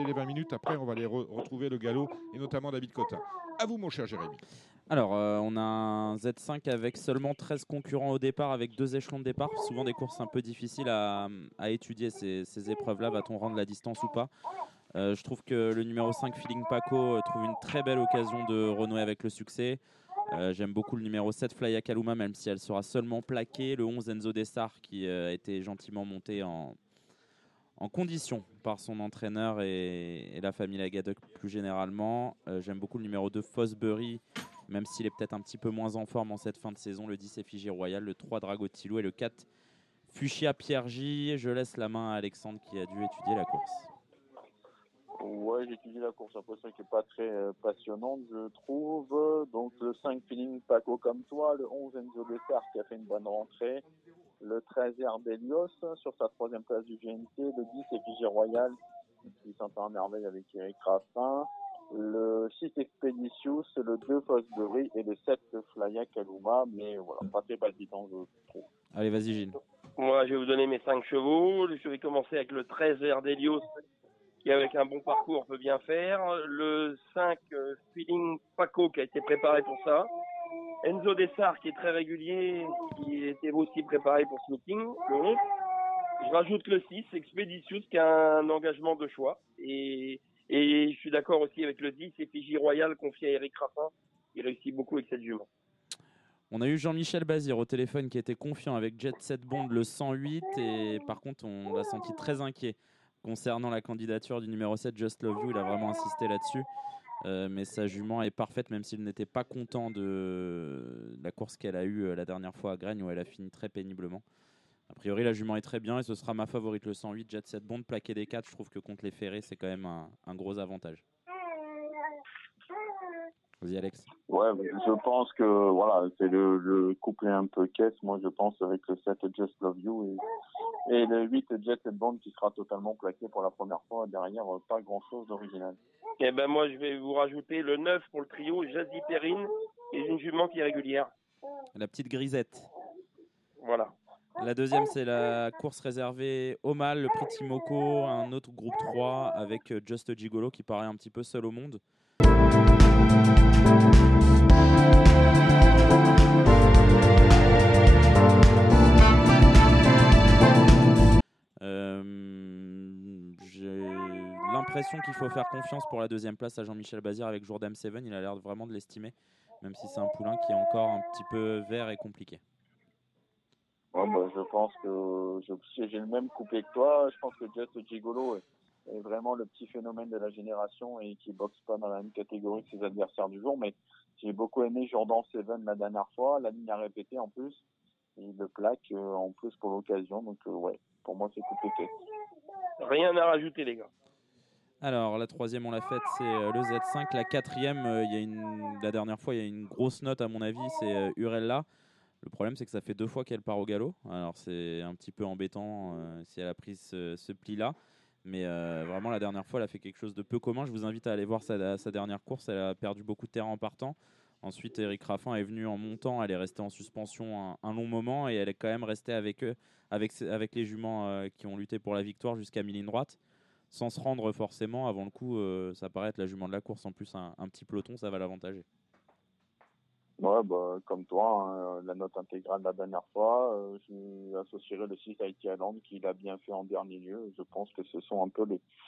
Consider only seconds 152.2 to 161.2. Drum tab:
CC |----------------|x---------------|----------------|----------------|
HH |x-xx--xxxxxx--ox|--xx--xxx-xx--ox|xxxx--xxxxxx-xox|x-xx-xxxxxxx-xox|
CP |----x-------x---|----x-------x---|----x-------x---|----x-------x---|
SD |----o----o--o---|----o----o--o---|----o----o--o---|----o----o--o---|
BD |o--oo---o---o---|o--oo---o---o---|o--oo---o---o---|o--oo---o---o---|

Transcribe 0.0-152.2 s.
les 20 minutes. Après, on va aller re- retrouver le galop et notamment David Cotin. À vous, mon cher Jérémy. Alors, euh, on a un Z5 avec seulement 13 concurrents au départ, avec deux échelons de départ. Souvent des courses un peu difficiles à, étudier, ces, épreuves-là. Va-t-on rendre la distance ou pas? Euh, Je trouve que le numéro 5, Feeling Paco, trouve une très belle occasion de renouer avec le succès. Euh, J'aime beaucoup le numéro 7, Flya Kaluma, même si elle sera seulement plaquée. Le 11, Enzo Dessart, qui euh, a été gentiment monté en, en condition par son entraîneur et, la famille Lagadec plus généralement. Euh, J'aime beaucoup le numéro 2, Fosbury, même s'il est peut-être un petit peu moins en forme en cette fin de saison. Le 10, Effigie Royal, le 3, Dragotilou et le 4, Fuchsia Pierre J. Je laisse la main à Alexandre qui a dû étudier la course. Ouais, j'ai étudié la course. Après, ça qui est pas très euh, passionnante, je trouve. Donc, le 5 feeling Paco comme toi, le 11 Enzo Dessart qui a fait une bonne rentrée, le 13 Herbelios sur sa troisième place du GNT, le 10 Effigie Royal qui s'entend en merveille avec Eric Raffin, le 6 Expeditious, le 2 Fosbury et le 7 Flya Kaluma, mais voilà, pas très palpitant, je trouve. Allez, vas-y Gilles. Moi, je vais vous donner mes 5 chevaux. Je vais commencer avec le 13 Erdelios, qui avec un bon parcours peut bien faire. Le 5 euh, Feeling Paco, qui a été préparé pour ça. Enzo Dessart, qui est très régulier, qui était aussi préparé pour ce meeting. Le 11. Je rajoute le 6, Expeditious, qui a un engagement de choix. Et, et je suis d'accord aussi avec le 10, Effigie Royal, confié à Eric Raffin. Il réussit beaucoup avec cette jument. On a eu Jean-Michel Bazir au téléphone qui était confiant avec Jet Set Bond le 108 et par contre on l'a senti très inquiet concernant la candidature du numéro 7 Just Love You. Il a vraiment insisté là-dessus. Euh, mais sa jument est parfaite même s'il n'était pas content de la course qu'elle a eue euh, la dernière fois à Gragne où elle a fini très péniblement. A priori la jument est très bien et ce sera ma favorite le 108 Jet Set Bond plaqué des 4. Je trouve que contre les ferrés c'est quand même un gros avantage. Vas-y Alex. Ouais, je pense que voilà, c'est le, le couplet un peu caisse. Moi, je pense avec le 7 Just Love You et, et le 8 Jet and Bond qui sera totalement plaqué pour la première fois. Derrière, euh, pas grand chose d'original. Eh ben moi je vais vous rajouter le 9 pour le trio, Jazzy Perrine, est une jument qui est régulière. La petite grisette. Voilà. La deuxième, c'est la course réservée au mal, le prix Timoko, un autre groupe 3 avec euh, Just Gigolo qui paraît un petit peu seul au monde.